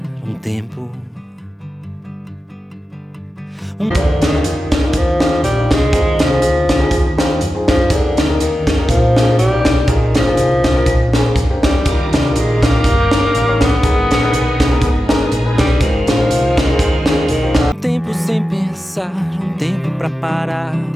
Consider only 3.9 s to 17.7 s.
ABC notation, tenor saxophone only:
X:1
M:4/4
L:1/8
Q:"Swing" 1/4=122
K:Eb
V:1 name="Tenor saxophone" clef=bass
D, E,2 E, F,2 G, A,- | A, F,4 z2 F, | D, E, E, E, F,2 G,2 | E, F,4 z2 G,- |
G, G, A, B,4 _C- | _C4- C z2 G, | E, F,2 E,2 E, E, D, |]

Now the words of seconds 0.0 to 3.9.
um tempo. Um